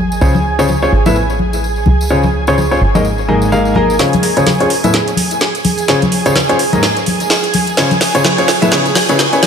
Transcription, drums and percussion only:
0.12 tambourine
0.21 tambourine
0.35 tambourine, high conga
0.59 tambourine
0.69 tambourine, high conga
0.82 tambourine
1.06 tambourine, high conga
1.16 tambourine
1.30 tambourine
1.39 high conga
1.53 tambourine
1.64 tambourine
1.76 tambourine
1.86 high conga
2.01 tambourine
2.09 tambourine
2.23 tambourine, high conga
2.47 tambourine
2.58 tambourine, high conga
2.72 tambourine
2.95 tambourine, high conga
3.05 tambourine
3.18 tambourine
3.28 high conga
3.42 tambourine
3.52 tambourine
3.65 tambourine
3.75 high conga
3.90 tambourine
3.99 snare, closed hi-hat, tambourine
4.13 closed hi-hat, tambourine, high conga
4.23 open hi-hat
4.37 closed hi-hat, tambourine
4.46 snare, closed hi-hat, tambourine, high conga
4.60 closed hi-hat, tambourine
4.70 open hi-hat
4.84 closed hi-hat, tambourine, high conga
4.94 snare, closed hi-hat, tambourine
5.08 closed hi-hat, tambourine
5.17 open hi-hat, high conga
5.31 closed hi-hat, tambourine
5.41 snare, closed hi-hat, tambourine
5.55 closed hi-hat, tambourine
5.65 open hi-hat, high conga
5.78 closed hi-hat, tambourine
5.88 snare, closed hi-hat, tambourine
6.02 closed hi-hat, tambourine, high conga
6.12 open hi-hat
6.26 closed hi-hat, tambourine
6.35 snare, closed hi-hat, tambourine, high conga
6.49 closed hi-hat, tambourine
6.59 open hi-hat
6.73 closed hi-hat, tambourine, high conga
6.83 snare, closed hi-hat, tambourine
6.97 closed hi-hat, tambourine
7.06 open hi-hat, high conga
7.20 closed hi-hat, tambourine
7.30 snare, closed hi-hat, tambourine
7.43 closed hi-hat, tambourine
7.54 open hi-hat, high conga
7.67 closed hi-hat, tambourine
7.77 snare, closed hi-hat, tambourine
7.91 closed hi-hat, tambourine, high conga
8.01 snare, open hi-hat
8.15 closed hi-hat, tambourine
8.24 snare, closed hi-hat, tambourine, high conga
8.38 closed hi-hat, tambourine
8.48 snare, open hi-hat
8.62 closed hi-hat, tambourine, high conga
8.72 snare, closed hi-hat, tambourine
8.86 closed hi-hat, tambourine
8.95 snare, open hi-hat, high conga
9.09 closed hi-hat, tambourine
9.19 snare, closed hi-hat, tambourine
9.32 closed hi-hat, tambourine
9.43 snare, open hi-hat, high conga

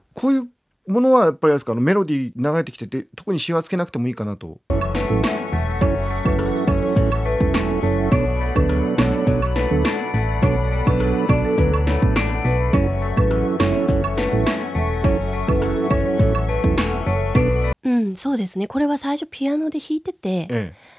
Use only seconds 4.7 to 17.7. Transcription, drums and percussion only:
4.81 high woodblock
4.95 snare, cabasa
5.23 snare, closed hi-hat, high woodblock
5.52 cabasa
5.81 kick, closed hi-hat, high woodblock
6.10 cabasa
6.25 kick, high woodblock
6.39 cross-stick, closed hi-hat
6.68 kick, cabasa, high woodblock
6.96 kick, closed hi-hat
7.12 high woodblock
7.25 cabasa
7.41 kick
7.54 snare, closed hi-hat, high woodblock
7.83 cabasa
8.12 kick, closed hi-hat, high woodblock
8.41 cabasa
8.56 kick, high woodblock
8.69 cross-stick, closed hi-hat
8.98 snare, cabasa, high woodblock
9.27 kick, closed hi-hat
9.42 high woodblock
9.56 snare, cabasa
9.85 snare, closed hi-hat, high woodblock
10.14 cabasa
10.43 kick, closed hi-hat, high woodblock
10.71 cabasa
10.87 kick, high woodblock
11.00 cross-stick, closed hi-hat
11.29 kick, cabasa, high woodblock
11.58 kick, closed hi-hat
11.74 high woodblock
11.87 snare, cabasa
12.02 kick
12.16 cross-stick, snare, closed hi-hat, high woodblock
12.45 cabasa
12.73 kick, closed hi-hat, high woodblock
13.02 cabasa
13.17 kick, high woodblock
13.31 cross-stick, closed hi-hat
13.60 snare, cabasa, high woodblock
13.89 kick, closed hi-hat
14.04 high woodblock
14.18 snare, cabasa
14.47 snare, closed hi-hat, high woodblock
14.75 cabasa
15.04 kick, closed hi-hat, high woodblock
15.33 cabasa
15.48 kick, high woodblock
15.62 cross-stick, closed hi-hat
15.91 kick, cabasa, high woodblock
16.19 kick, closed hi-hat
16.35 high woodblock
16.48 cabasa
16.64 kick
16.77 snare, closed hi-hat, high woodblock
17.06 cabasa
17.35 kick, closed hi-hat, high woodblock
17.64 cabasa

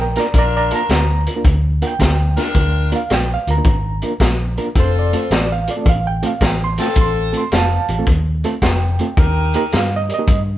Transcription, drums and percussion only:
0.16 snare, closed hi-hat
0.34 kick, closed hi-hat
0.71 closed hi-hat
0.89 snare, closed hi-hat
1.26 closed hi-hat
1.45 kick, closed hi-hat
1.82 closed hi-hat
2.00 kick, snare, closed hi-hat
2.37 snare, closed hi-hat
2.55 kick, closed hi-hat
2.92 closed hi-hat
3.10 snare, closed hi-hat
3.47 closed hi-hat
3.65 kick, closed hi-hat
4.02 closed hi-hat
4.20 kick, snare, closed hi-hat
4.57 closed hi-hat
4.75 kick, closed hi-hat
5.13 closed hi-hat
5.31 snare, closed hi-hat
5.67 closed hi-hat
5.86 kick, closed hi-hat
6.23 closed hi-hat
6.41 kick, snare, closed hi-hat
6.78 snare, closed hi-hat
6.96 kick, closed hi-hat
7.33 closed hi-hat
7.52 snare, closed hi-hat
7.88 closed hi-hat
8.07 kick, closed hi-hat
8.44 closed hi-hat
8.62 kick, snare, closed hi-hat
8.99 closed hi-hat
9.17 kick, closed hi-hat
9.54 closed hi-hat
9.72 snare, closed hi-hat
10.09 closed hi-hat
10.28 kick, closed hi-hat

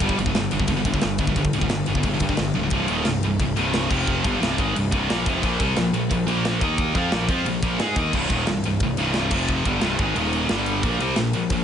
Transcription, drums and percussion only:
0.00 kick, ride
0.09 kick
0.19 ride
0.26 kick
0.35 snare, ride
0.51 ride
0.60 kick
0.68 kick, ride
0.85 kick, ride
0.94 kick
1.01 snare, ride
1.18 kick, ride
1.27 kick
1.36 kick, ride
1.45 kick
1.53 ride
1.61 kick
1.69 snare, ride
1.86 ride
1.95 kick
2.03 kick, ride
2.20 kick, ride
2.29 kick
2.37 snare, ride
2.54 high tom
2.70 kick, ride
2.88 ride
3.05 snare, ride
3.23 ride
3.40 kick, ride
3.57 ride
3.73 snare, ride
3.91 kick, crash
4.07 kick
4.24 kick, ride
4.43 snare, ride
4.58 kick, ride
4.76 ride
4.92 kick, ride
5.10 snare, ride
5.26 kick, ride
5.43 kick, ride
5.60 kick, ride
5.76 snare, ride
5.94 ride
6.11 kick, ride
6.28 ride
6.45 snare, ride
6.61 kick, ride
6.78 kick, ride
6.95 kick, ride
7.12 snare, ride
7.28 kick, ride
7.46 ride
7.63 kick, ride
7.79 snare, ride
7.96 kick, ride
8.13 kick, crash
8.30 kick, ride
8.47 snare, ride
8.64 ride
8.80 kick, ride
8.97 ride
9.14 snare, ride
9.31 kick, crash
9.49 kick
9.65 kick, ride
9.81 snare, ride
9.99 kick, ride
10.16 ride
10.33 ride
10.49 snare, ride
10.66 ride
10.83 kick, ride
11.00 ride
11.16 snare, ride
11.33 ride
11.50 kick, ride

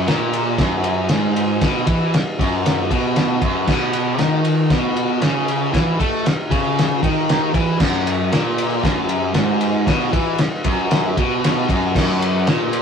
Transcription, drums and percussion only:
0.08 snare, ride
0.33 ride
0.58 kick, snare, ride
0.84 ride
1.09 snare, ride
1.36 ride
1.61 kick, snare, ride
1.87 kick, ride
2.14 snare, ride
2.39 kick, ride
2.66 snare, ride
2.91 kick, ride
3.16 snare, ride
3.42 kick, ride
3.67 kick, snare, crash
3.93 ride
4.19 snare, ride
4.45 ride
4.70 kick, snare, ride
4.96 ride
5.22 snare, ride
5.48 ride
5.74 kick, snare, ride
6.00 kick, ride
6.26 snare, ride
6.51 kick, ride
6.79 snare, ride
7.03 kick, ride
7.29 snare, ride
7.54 kick, ride
7.80 kick, snare, crash
8.07 ride
8.32 snare, ride
8.58 ride
8.84 kick, snare, ride
9.09 ride
9.34 snare, ride
9.61 ride
9.87 kick, snare, ride
10.13 kick, ride
10.38 snare, ride
10.64 kick, ride
10.91 snare, ride
11.17 kick, ride
11.44 snare, ride
11.69 kick, ride
11.95 kick, snare, crash
12.22 ride
12.47 snare, ride
12.73 ride

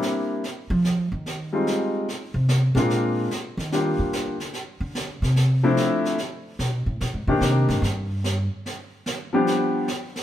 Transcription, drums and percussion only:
0.02 snare
0.44 brush sweep, snare
0.85 snare
1.26 brush sweep, snare
1.67 snare
2.08 brush sweep, snare
2.49 snare
2.76 snare
2.90 brush sweep, snare
3.31 snare
3.59 snare
3.72 brush sweep, snare
4.13 snare
4.40 snare
4.53 brush sweep, snare
4.95 snare
5.23 snare
5.36 brush sweep, snare
5.77 snare
6.05 snare
6.18 brush sweep, snare
6.59 snare
7.01 brush sweep, snare
7.41 snare
7.69 snare
7.83 brush sweep, snare
8.24 snare
8.66 brush sweep, snare
9.06 snare
9.47 brush sweep, snare
9.88 snare
10.16 snare

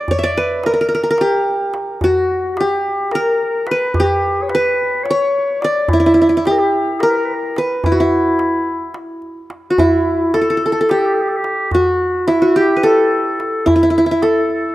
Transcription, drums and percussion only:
0.08 darbuka dum
0.64 darbuka tek
0.91 darbuka ka
1.18 darbuka tek
1.32 darbuka ka
1.46 darbuka ka
1.74 darbuka tek
2.01 darbuka dum
2.29 darbuka ka
2.57 darbuka tek
3.11 darbuka tek
3.67 darbuka tek
3.94 darbuka dum
4.22 darbuka ka
4.49 darbuka tek
5.06 darbuka tek
5.62 darbuka tek
5.88 darbuka dum
6.45 darbuka tek
7.00 darbuka tek
7.56 darbuka tek
7.84 darbuka dum
8.39 darbuka tek
8.94 darbuka tek
9.22 darbuka ka
9.50 darbuka tek
9.78 darbuka dum
10.34 darbuka tek
10.61 darbuka ka
10.89 darbuka tek
11.44 darbuka tek
11.71 darbuka dum
12.28 darbuka tek
12.56 darbuka ka
12.84 darbuka tek
13.40 darbuka tek
13.67 darbuka dum
14.22 darbuka tek
14.51 darbuka ka

